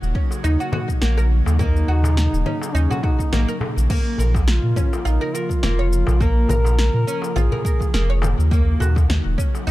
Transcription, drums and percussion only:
0.03 shaker
0.15 kick
0.31 darbuka tek, shaker
0.43 darbuka ka, shaker
0.61 shaker
0.72 darbuka ka, darbuka dum, low conga
0.89 kick, shaker
1.02 snare, shaker
1.19 shaker
1.46 darbuka tek, shaker
1.59 kick, low conga, shaker
1.76 shaker
1.88 darbuka ka
2.04 darbuka ka, darbuka tek, darbuka dum, shaker
2.17 snare, shaker
2.34 shaker
2.46 low conga
2.62 darbuka tek, shaker
2.76 shaker
2.91 darbuka dum, shaker
3.03 kick, darbuka tek
3.19 kick, darbuka tek, shaker
3.33 snare, low conga, shaker
3.49 shaker
3.61 darbuka ka, darbuka tek, darbuka dum
3.78 shaker
3.90 kick, crash, low conga, shaker
4.18 darbuka dum, shaker
4.34 kick, darbuka tek, shaker
4.48 snare, shaker
4.76 kick, low conga, shaker
4.93 darbuka tek, shaker
5.05 darbuka ka, shaker
5.34 darbuka ka, shaker
5.50 kick, shaker
5.63 snare, low conga, shaker
5.93 shaker
6.07 darbuka tek, darbuka dum, shaker
6.21 kick, shaker
6.48 darbuka ka, darbuka dum, low conga, shaker
6.64 darbuka ka, darbuka tek, shaker
6.79 snare, shaker
7.08 shaker
7.22 darbuka tek, shaker
7.37 low conga, shaker
7.52 darbuka dum
7.65 kick, shaker
7.80 kick, darbuka tek, shaker
7.94 snare, shaker
8.22 darbuka ka, darbuka tek, low conga, shaker
8.40 shaker
8.51 kick, shaker
8.80 darbuka dum, shaker
8.96 kick, darbuka tek, shaker
9.10 snare, low conga, shaker
9.38 kick, shaker
9.55 darbuka tek, shaker

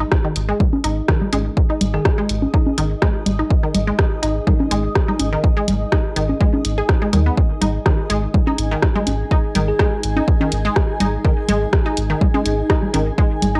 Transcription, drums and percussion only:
0.12 kick, cross-stick
0.36 closed hi-hat
0.60 kick, low conga
0.73 high conga
0.84 closed hi-hat
1.08 kick, cross-stick
1.21 low conga
1.33 closed hi-hat, high conga
1.57 kick
1.81 closed hi-hat, low conga
2.05 kick, cross-stick
2.29 closed hi-hat
2.42 high conga
2.54 kick
2.66 high conga
2.78 closed hi-hat
3.02 kick, cross-stick
3.26 closed hi-hat, low conga
3.50 kick
3.74 closed hi-hat, low conga
3.99 kick, cross-stick
4.23 closed hi-hat
4.47 kick, low conga
4.60 high conga
4.71 closed hi-hat
4.95 kick, cross-stick
5.08 low conga
5.19 closed hi-hat, high conga
5.44 kick
5.68 closed hi-hat, low conga
5.92 kick, cross-stick
6.16 closed hi-hat
6.29 high conga
6.41 kick
6.53 high conga
6.65 closed hi-hat
6.89 kick, cross-stick
7.13 closed hi-hat, low conga
7.37 kick
7.61 closed hi-hat, low conga
7.86 kick, cross-stick
8.10 closed hi-hat
8.34 kick, low conga
8.47 high conga
8.58 closed hi-hat
8.82 kick, cross-stick
8.95 low conga
9.07 closed hi-hat, high conga
9.31 kick
9.55 closed hi-hat, low conga
9.79 kick, cross-stick
10.03 closed hi-hat
10.16 high conga
10.28 kick
10.41 high conga
10.52 closed hi-hat
10.76 kick, cross-stick
11.00 closed hi-hat, low conga
11.25 kick
11.49 closed hi-hat, low conga
11.73 kick, cross-stick
11.97 closed hi-hat
12.21 kick, low conga
12.34 high conga
12.46 closed hi-hat
12.70 kick, cross-stick
12.83 low conga
12.94 closed hi-hat, high conga
13.18 kick
13.42 closed hi-hat, low conga

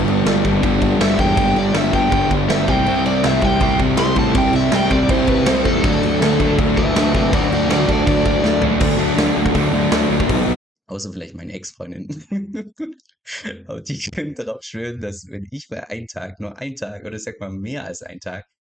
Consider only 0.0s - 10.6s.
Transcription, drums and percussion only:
0.08 crash
0.26 snare, crash
0.45 kick, crash
0.63 kick, crash
0.82 kick, crash
1.01 snare, crash
1.19 kick, crash
1.37 kick, crash
1.56 crash
1.74 snare, crash
1.93 kick, crash
2.12 kick, crash
2.31 kick, crash
2.50 snare, crash
2.68 kick, crash
2.86 crash
3.06 crash
3.24 snare, crash
3.41 kick, crash
3.60 kick, crash
3.79 kick, crash
3.97 snare, crash
4.16 kick, crash
4.35 kick, crash
4.53 crash
4.72 snare, crash
4.90 kick, crash
5.09 kick, crash
5.27 kick, crash
5.46 snare, crash
5.65 kick, crash
5.84 kick, crash
6.03 crash
6.22 snare, crash
6.40 kick, crash
6.59 kick, crash
6.77 kick, crash
6.96 snare, crash
7.15 kick, crash
7.33 kick, crash
7.52 crash
7.70 snare, crash
7.89 kick, crash
8.07 kick, crash
8.25 kick, crash
8.44 snare
8.62 floor tom
8.80 kick, crash
9.18 snare, open hi-hat
9.46 kick
9.54 kick, open hi-hat
9.91 snare, open hi-hat
10.20 kick
10.29 kick, open hi-hat

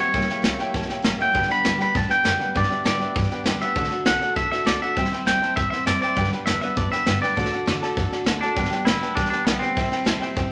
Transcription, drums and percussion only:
0.14 kick, snare
0.21 snare
0.29 snare
0.44 snare, hi-hat pedal
0.59 snare
0.74 kick, snare
0.82 snare
0.89 snare
1.04 snare, hi-hat pedal
1.20 snare
1.35 kick, snare
1.42 snare
1.50 snare
1.65 snare, hi-hat pedal
1.80 snare
1.95 kick, snare
2.02 snare
2.10 snare
2.25 snare, hi-hat pedal
2.40 snare
2.55 kick, snare
2.63 snare
2.71 snare
2.85 snare, hi-hat pedal
3.01 snare
3.16 kick, snare
3.23 snare
3.30 snare
3.46 snare, hi-hat pedal
3.61 snare
3.75 kick, snare
3.84 snare
3.91 snare
4.06 snare, hi-hat pedal
4.21 snare
4.36 kick, snare
4.52 snare
4.67 snare, hi-hat pedal
4.82 snare
4.97 kick, snare
5.05 snare
5.12 snare
5.27 snare, hi-hat pedal
5.42 snare
5.57 kick, snare
5.72 snare
5.87 snare, hi-hat pedal
6.02 snare
6.16 kick, snare
6.24 snare
6.32 snare
6.47 snare, hi-hat pedal
6.62 snare
6.77 kick, snare
6.92 snare
7.07 snare, hi-hat pedal
7.23 snare
7.37 kick, snare
7.45 snare
7.53 snare
7.67 snare, hi-hat pedal
7.83 snare
7.97 kick, snare
8.12 snare
8.26 snare, hi-hat pedal
8.42 snare
8.56 kick, snare
8.65 snare
8.72 snare
8.87 snare, hi-hat pedal
9.02 snare
9.17 kick, snare
9.25 snare
9.32 snare
9.47 snare, hi-hat pedal
9.62 snare
9.77 kick, snare
9.84 snare
9.92 snare
10.06 snare, hi-hat pedal
10.22 snare
10.37 kick, snare

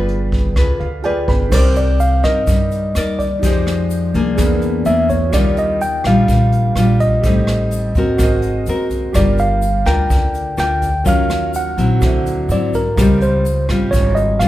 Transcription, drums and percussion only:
0.08 closed hi-hat
0.32 kick, closed hi-hat
0.56 kick, cross-stick, closed hi-hat
0.80 closed hi-hat
1.04 closed hi-hat
1.28 kick, closed hi-hat
1.52 kick, cross-stick, crash, shaker
1.76 closed hi-hat, shaker
2.00 closed hi-hat, shaker
2.24 kick, cross-stick, closed hi-hat, shaker
2.47 kick, closed hi-hat, shaker
2.71 closed hi-hat, shaker
2.95 cross-stick, closed hi-hat, shaker
3.19 kick, closed hi-hat, shaker
3.43 kick, closed hi-hat, shaker
3.67 cross-stick, closed hi-hat, shaker
3.90 closed hi-hat, shaker
4.14 kick, closed hi-hat, shaker
4.38 kick, cross-stick, closed hi-hat, shaker
4.62 closed hi-hat, shaker
4.85 closed hi-hat, shaker
5.09 kick, closed hi-hat, shaker
5.33 kick, cross-stick, closed hi-hat, shaker
5.57 closed hi-hat, shaker
5.81 closed hi-hat, shaker
6.04 kick, cross-stick, closed hi-hat, shaker
6.28 kick, closed hi-hat, shaker
6.52 closed hi-hat, shaker
6.76 cross-stick, closed hi-hat, shaker
7.00 kick, closed hi-hat, shaker
7.23 kick, closed hi-hat, shaker
7.47 cross-stick, closed hi-hat, shaker
7.71 closed hi-hat, shaker
7.95 kick, closed hi-hat, shaker
8.18 kick, cross-stick, closed hi-hat, shaker
8.42 closed hi-hat, shaker
8.66 closed hi-hat, shaker
8.90 kick, closed hi-hat, shaker
9.14 kick, cross-stick, closed hi-hat, shaker
9.38 closed hi-hat, shaker
9.62 closed hi-hat, shaker
9.86 kick, cross-stick, closed hi-hat, shaker
10.10 kick, closed hi-hat, shaker
10.35 closed hi-hat, shaker
10.58 cross-stick, closed hi-hat, shaker
10.82 kick, closed hi-hat, shaker
11.06 kick, closed hi-hat, shaker
11.30 cross-stick, closed hi-hat, shaker
11.54 closed hi-hat, shaker
11.78 kick, closed hi-hat, shaker
12.02 kick, cross-stick, closed hi-hat, shaker
12.26 closed hi-hat, shaker
12.49 closed hi-hat, shaker
12.74 kick, closed hi-hat, shaker
12.97 kick, cross-stick, closed hi-hat, shaker
13.21 closed hi-hat, shaker
13.45 closed hi-hat, shaker
13.69 kick, cross-stick, closed hi-hat, shaker
13.93 kick, closed hi-hat, shaker
14.16 closed hi-hat, shaker
14.40 cross-stick, closed hi-hat, shaker

